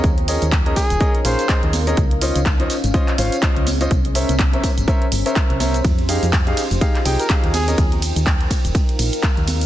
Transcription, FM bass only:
X:1
M:4/4
L:1/16
Q:"Swing 16ths" 1/4=124
K:Ebmix
V:1 name="FM bass" clef=bass
E,,3 E,,3 z E,,, z2 B,,, z2 E,,3 | D,,3 D,,3 z A,,, z2 A,,, z2 D,,3 | C,,3 C,,3 z G,,, z2 G,,, z2 C,,3 | F,,3 F,,3 z F,,, z2 C,, z2 E,,3 |
E,,3 E,,3 z E,,, z2 B,,, z2 E,,3 |]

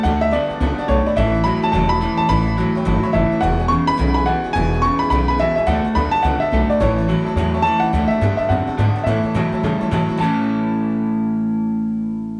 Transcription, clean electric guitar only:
X:1
M:4/4
L:1/8
Q:"Swing" 1/4=213
K:A
V:1 name="Clean electric guitar" clef=bass
[D,A,]2 [D,B,]2 [D,B,]2 [D,A,]2 | [A,,E,]2 [A,,F,]2 [A,,F,]2 [A,,E,]2 | [A,,E,]2 [A,,F,]2 [A,,F,]2 [A,,E,]2 | [E,,B,,]2 [E,,C,]2 [E,,C,]2 [E,,B,,]2 |
[E,,B,,]2 [E,,C,]2 [E,,C,]2 [E,,B,,]2 | [D,A,]2 [D,B,]2 [D,B,]2 [D,A,]2 | [A,,E,]2 [A,,F,]2 [A,,F,]2 [A,,E,]2 | [D,A,]2 [D,B,]2 [D,=C]2 [D,B,]2 |
[A,,E,]2 [A,,F,]2 [A,,=G,]2 [A,,F,]2 | [A,,E,A,CE]8- | [A,,E,A,CE]8 |]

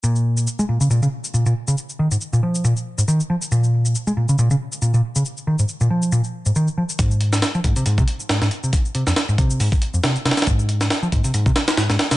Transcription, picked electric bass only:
X:1
M:4/4
L:1/16
Q:"Swing 16ths" 1/4=138
K:Abmix
V:1 name="Picked electric bass" clef=bass
B,,4 z A, B,, D, B,, D, z2 B,, B,, z D, | z2 E, A,, z B,, F,2 B,, z2 A,, E, z F, z | B,,4 z A, B,, D, B,, D, z2 B,, B,, z D, | z2 E, A,, z B,, F,2 B,, z2 A,, E, z F, z |
A,,4 z F, A,, C, A,, C, z2 A,, A,, z C, | z2 C, F,, z A,, C,2 A,, z2 F,, C, z C, z | A,,4 z F, A,, C, A,, C, z2 A,, A,, z C, |]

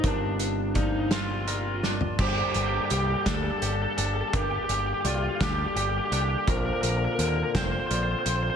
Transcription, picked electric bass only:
X:1
M:6/8
L:1/8
Q:3/8=56
K:Gm
V:1 name="Picked electric bass" clef=bass
G,,,6 | G,,, G,,, C,, D,, G,,, G,,, | G,,, G,,, C,, D,, G,,, C,, | B,,, B,,, E,, F,,, B,,, B,,, |]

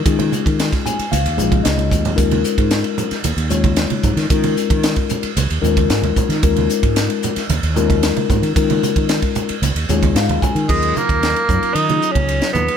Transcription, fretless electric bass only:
X:1
M:4/4
L:1/16
Q:1/4=113
K:Ebm
V:1 name="Fretless electric bass" clef=bass
E,2 z E,2 z3 D,, E,, B,,,2 D,,2 E,,2 | E,,2 z A,,2 z3 E,, E,,4 z A,, E, | E,2 z E,2 z3 D,, E,, E,,2 A,, E,, z E, | E,,2 z A,,2 z3 E,, E,,4 z A,, E, |
E,2 z E,2 z3 D,, E,, E,,2 A,, E,, z E, | E,,2 z E,,2 z G,, z E,2 z D,,2 z E,, z |]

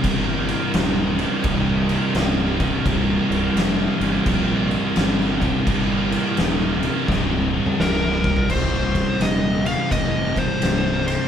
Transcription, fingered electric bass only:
X:1
M:4/4
L:1/8
Q:"Swing" 1/4=85
K:Cm
V:1 name="Fingered electric bass" clef=bass
G,,,2 E,,,2 C,,,2 C,,,2 | C,,, C,,, F,,, G,,, B,,,2 G,,,2 | G,,,2 E,,,2 C,,,2 C,,,2 | C,,,2 E,,,2 F,,,2 C,,,2 |]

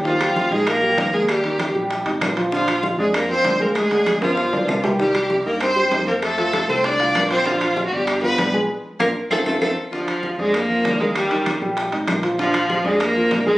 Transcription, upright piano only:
X:1
M:4/4
L:1/8
Q:1/4=194
K:Bbmix
V:1 name="Upright piano"
[E,E] [G,G]2 [Ee]2 [G,G] [Ee] [B,B]- | [B,B] [E,E]2 [G,G]2 [Ee]2 [F,F] | [D,D] [F,F]2 [Dd]2 [F,F] [Dd] [A,A]- | [A,A] [D,D]2 [F,F]2 [Dd]2 [G,G] |
[E,E] [G,G]2 [Ee]2 [G,G] [Ee] [Cc]- | [Cc] [F,F]2 [=A,=A]2 [Ff]2 [F,F] | [D,D] [F,F]2 [Dd]2 [F,F] [Dd] [A,A] | z2 [B,DF] z [CEF] [CEF] [CE] z |
[D,D] [F,F]2 [Dd]2 [F,F] [Dd] [B,B]- | [B,B] [E,E]2 [G,G]2 [Ee]2 [F,F] | [D,D] [F,F]2 [Dd]2 [F,F] [Dd] [A,A] |]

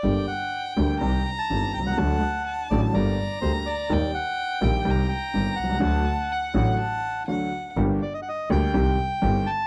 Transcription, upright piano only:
X:1
M:4/4
L:1/16
Q:1/4=124
K:Gm
V:1 name="Upright piano" clef=bass
[G,,,G,,D,G,B,G]2 z4 [D,,D,G,B,G]2 [C,,C,E,G,CG]2 z2 [G,,,G,,E,G,CG]2 z/2 =B,,,/2 C,,/2 ^C,,/2 | [D,,D,^F,A,^F]2 z4 [A,,,A,,D,F,A,F]2 [G,,,G,,D,G,B,G]2 z2 [D,,D,G,B,G]2 z2 | [E,,E,G,B,G]2 z4 [B,,,B,,E,G,B,G]2 [C,,C,E,G,CG]2 z2 [G,,,G,,E,G,CG]2 z/2 =B,,,/2 C,,/2 ^C,,/2 | [D,,D,^F,A,^F]2 z4 [A,,,A,,D,F,A,F]2 z4 [D,,D,F,A,F]2 z2 |
[G,,,G,,D,G,B,G]2 z4 [D,,D,G,B,G]2 [C,,C,E,G,CG]2 z2 [G,,,G,,E,G,CG]2 z2 |]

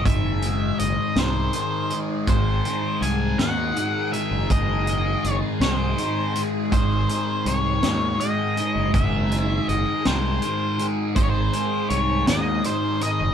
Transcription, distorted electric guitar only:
X:1
M:6/8
L:1/8
Q:3/8=54
K:G#
V:1 name="Distorted electric guitar" clef=bass
[G,,D,G,] [D,G,]2 [G,,D,G,] [G,,D,G,] [D,G,] | [G,,D,G,] [D,G,]2 [G,,D,G,] [G,,D,G,] [D,G,] | [G,,D,G,] [D,G,]2 [G,,D,G,] [G,,D,G,] [D,G,] | [G,,D,G,] [D,G,]2 [G,,D,G,] [G,,D,G,] [D,G,] |
[G,,D,G,] [D,G,]2 [G,,D,G,] [G,,D,G,] [D,G,] | [G,,D,G,] [D,G,]2 [G,,D,G,] [G,,D,G,] [D,G,] |]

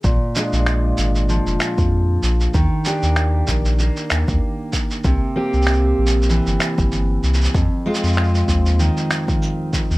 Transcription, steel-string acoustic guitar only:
X:1
M:4/4
L:1/8
Q:"Swing 16ths" 1/4=96
K:Bbmix
V:1 name="Steel-string acoustic guitar"
B,, [A,DF]3 F,4 | E, [B,DG]3 B,4 | C, [B,CG]3 =E,4 | F,, [A,CF]3 E,4 |]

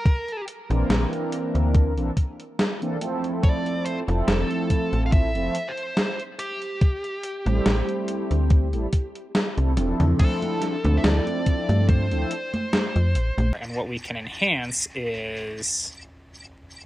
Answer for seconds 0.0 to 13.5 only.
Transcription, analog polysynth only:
X:1
M:4/4
L:1/16
Q:"Swing 16ths" 1/4=71
K:Dm
V:1 name="Analog polysynth"
z3 [E,B,CDB]6 [E,B,CDA] z3 [E,B,CDA] [F,A,CEA]2- | [F,A,CEA]3 [F,A,CEA]6 [F,A,CEA] z6 | z3 [G,A,CEc]6 [G,A,CEA] z3 [G,A,CEA] [F,CDEA]2 | [F,CDEA]3 [F,CDEA]6 [F,CDEA] z6 |]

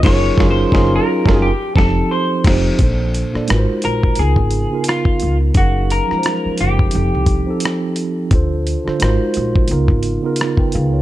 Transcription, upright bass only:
X:1
M:4/4
L:1/16
Q:"Swing 16ths" 1/4=87
K:Fmix
V:1 name="Upright bass" clef=bass
_G,,,2 G,,,2 G,,,2 z G,,,2 z F,,,2 z2 F,,,2 | B,,,3 z _A,,, z B,,,2 _D,, A,,,2 z3 D,,2 | _G,,,3 z3 G,,,2 F,,, C,,2 z4 z | D,,3 z _A,,, z B,,,2 _D,, A,,,2 z3 D,,2 |]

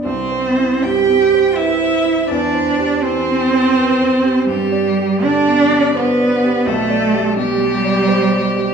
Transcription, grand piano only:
X:1
M:3/4
L:1/8
Q:1/4=83
K:C
V:1 name="Grand piano"
(3C,, c E (3G,, C c (3B c E | (3E,, c G (3E, C c (3B c G | (3G,, d G (3D, B, d (3c d G | (3B,,, d G (3B,, G, d (3c d G |]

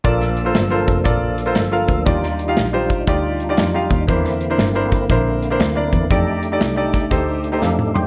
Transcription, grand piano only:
X:1
M:4/4
L:1/16
Q:"Swing" 1/4=119
K:Bb
V:1 name="Grand piano"
[FABd]2 z [FABc] z [FABc]2 z [FABd]2 z [FABc] z [FABf]2 z | [EFGd]2 z [EFGf] z [EFGc]2 z [EFGd]2 z [EFGd] z [EFGf]2 z | [D=EBc]2 z [DEBc] z [DEBc]2 z [DEBc]2 z [DEBc] z [DEBd]2 z | [EGAd]2 z [EGAd] z [EGAd]2 z [EGAc]2 z [EGAc] [cf]2 [gc']2 |]
V:2 name="Grand piano" clef=bass
B,,6 z8 z2 | E,6 z8 z2 | =E,6 z8 z2 | z16 |]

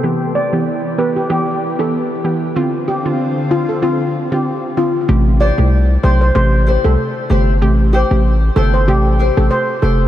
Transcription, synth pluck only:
X:1
M:4/4
L:1/16
Q:"Swing 16ths" 1/4=95
K:Am
V:1 name="Synth pluck"
[E,B,G]3 [E,B,G] z2 [E,B,G] z [E,B,G]3 [E,B,G] z2 [E,B,G] z | [D,CF]3 [D,CF] z2 [D,CF] z [D,CF]3 [D,CF] z2 [D,CF] z | [C,A,G]3 [C,A,G] z2 [C,A,G] z [C,A,G]3 [C,A,G] z2 [C,A,G] z | [C,A,G]3 [C,A,G] z2 [C,A,G] z [C,A,G]3 [C,A,G] z2 [C,A,G] z |]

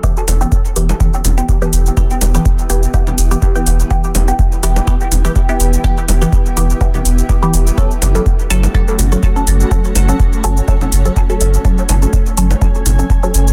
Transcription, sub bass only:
X:1
M:4/4
L:1/8
Q:"Swing 16ths" 1/4=124
K:Edor
V:1 name="Sub bass" clef=bass
z E,,, z E,,, z E,,, z E,,, | z E,,, z E,,, z E,,, z E,,, | z E,,, z E,,, z E,,, z E,,, | z E,,, z E,,, z E,,, z E,,, |
z F,,, z F,,, z F,,, z F,,, | z F,,, z F,,, z F,,, z F,,, | z F,,, z F,,, z F,,, z F,,, |]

